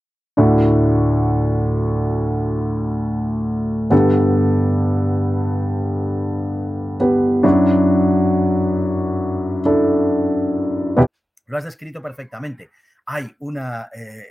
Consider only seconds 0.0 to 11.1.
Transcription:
0.37 D2 A2 D4 E4 F#4
3.90 G2 D3 B3 G4 A4
7.00 B3 G4 B4
7.43 F#2 F#3 D4 E4 F#4
9.65 D4 E4 A4
10.97 E2 B2 B3 E4 G4

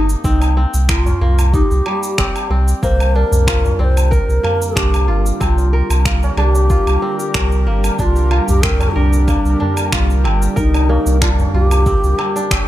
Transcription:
Already playing: G1 A#3 C4 D#4 A#4
0.09 cabasa
0.23 C2 C4 D#4, kick, cabasa
0.40 tabla tin, cabasa, low woodblock
0.57 C4
0.74 C2, cabasa
0.88 F4 A#4, finger snap, kick, cabasa, low woodblock
1.06 tabla na, tabla ge, cabasa
1.21 C2 A#3
1.38 tabla tin, cabasa, low woodblock
1.53 D#4 G4, kick, cabasa
1.71 C2, cabasa
1.86 G3, tabla tin, low woodblock
2.03 cabasa
2.18 G1 C4, finger snap, kick, tabla na, cabasa
2.36 cabasa, low woodblock
2.50 C2 C4, tabla na, tabla tin
2.68 cabasa
2.81 C2 D3 G3 A#3 G4 A#4 C5, kick, cabasa
3.00 cabasa, low woodblock
3.15 D4 A#4
3.32 C2, tabla ge, cabasa
3.47 F4, finger snap, kick, cabasa, low woodblock
3.64 tabla na, tabla ge, cabasa
3.79 C2 C4 D5
3.84 C5
3.97 cabasa, low woodblock
4.11 A#4, kick, tabla tin, cabasa
4.28 C2, cabasa
4.43 A#3, tabla ge, low woodblock
4.62 cabasa
4.76 C2 D4 G4, finger snap, kick, cabasa
4.94 cabasa, low woodblock
5.08 G1 F4
5.26 cabasa
5.40 C2 C4 G4, kick, cabasa, low woodblock
5.45 F4
5.58 tabla tin, cabasa
5.73 A#4
5.90 C2, cabasa, low woodblock
6.05 A#3, finger snap, kick, cabasa
6.23 tabla na, cabasa
6.37 C2 D4 G#4, low woodblock
6.42 G4
6.55 tabla tin, cabasa
6.70 F4, kick, cabasa
6.87 C2, cabasa, low woodblock
7.02 C4, tabla tin
7.20 cabasa
7.34 C2 A#4, finger snap, kick, tabla na, cabasa, low woodblock
7.52 cabasa
7.66 G1 A#3, tabla tin
7.84 cabasa, low woodblock
7.99 C2 D4 F4 G4, kick, cabasa
8.16 cabasa
8.31 F4, low woodblock
8.48 C2 G4, tabla ge, cabasa
8.63 C4 A#4, finger snap, kick, cabasa
8.80 tabla na, tabla ge, cabasa, low woodblock
8.96 C2 D4 A#4
9.13 cabasa
9.28 A#3, kick, tabla tin, cabasa, low woodblock
9.45 C2, cabasa
9.60 D4, tabla ge
9.77 cabasa, low woodblock
9.92 C2 F4, finger snap, kick, cabasa
10.10 cabasa
10.24 G1 C4, low woodblock
10.42 cabasa
10.56 C2 D#4 A#4, kick, cabasa
10.74 tabla tin, cabasa, low woodblock
10.89 A#3, tabla na
11.06 C2, tabla na, cabasa
11.22 D4 F4, finger snap, kick, cabasa, low woodblock
11.39 tabla na, tabla ge, cabasa
11.54 C2 F4 G4
11.71 tabla tin, cabasa, low woodblock
11.86 C4, kick, cabasa
12.03 C2, cabasa
12.18 C4, tabla tin, low woodblock
12.36 D4, cabasa
12.51 G1 C4, finger snap, kick, tabla na, cabasa

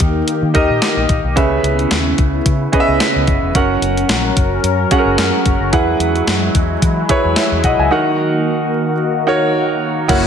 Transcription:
Already playing: D#3 A#3 D#4 G4 A#4 G5
0.00 D#2, kick, closed hi-hat
0.28 closed hi-hat
0.42 D#3
0.54 D#2 D#4 G4 A#4 D#5, kick, closed hi-hat
0.70 A#2
0.82 snare, closed hi-hat
0.97 A#1
1.09 A#1, kick, closed hi-hat
1.24 B1
1.36 C#2 C#3 B3 C#4 E4 G#4 B4 E5, kick, closed hi-hat
1.63 C#2, closed hi-hat
1.79 closed hi-hat
1.91 D#2, snare, closed hi-hat
2.18 C#2, kick, closed hi-hat
2.46 C#3, kick, closed hi-hat
2.72 C#4 G#4 B4 D#5, kick, closed hi-hat
2.80 E5
2.88 C#2
3.00 snare, closed hi-hat
3.16 C#2
3.27 F#1, kick, closed hi-hat
3.42 E1
3.55 F#1 F#3 C#4 F#4 A#4 F#5, kick, closed hi-hat
3.81 F#1, closed hi-hat
3.97 closed hi-hat
4.09 A#1, snare, closed hi-hat
4.37 F#1, kick, closed hi-hat
4.63 F#2, closed hi-hat
4.91 C#4 F#4 G#4 F#5, kick, closed hi-hat
4.98 A#4
5.05 F#1
5.18 F#2, snare, closed hi-hat
5.46 F#1, kick, closed hi-hat
5.60 F#1
5.72 E2 E3 F#3 G#3 E4 G#4 B4 F#5, kick, closed hi-hat
5.99 E2, closed hi-hat
6.16 closed hi-hat
6.27 F#2, snare, closed hi-hat
6.55 E2, kick, closed hi-hat
6.82 E3, kick, closed hi-hat
7.09 E4 G#4 B4 C#5, kick, closed hi-hat
7.25 E2
7.36 C#5 E5, snare, closed hi-hat
7.52 E2
7.64 B1 D#5 F#5, kick, closed hi-hat
7.79 C#2 E5 G#5
7.91 D#3 A#3 D#4 F#4 A#4 F#5
9.27 D#4 F#4 A#4 C#5
10.08 F#1 C#3 F#3 A#3 E4 F#4 A#4 C#5 F#5, kick, closed hi-hat, crash

